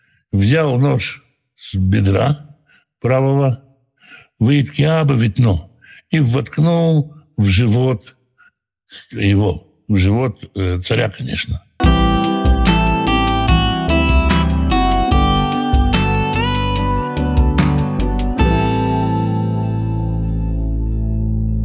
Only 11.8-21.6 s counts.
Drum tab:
CC |----------------|----------------|x---------------|
HH |x-xxxxxxx-xxxxxx|x-xxxxxxx-xxxxxx|----------------|
SD |----o-------o---|----o-------o---|----------------|
BD |o--o----o--o----|o--o-------o----|o---------------|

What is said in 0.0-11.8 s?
взял нож с бедра правого, выиткиаба витно и воткнул в живот его, в живот э, царя, конечно.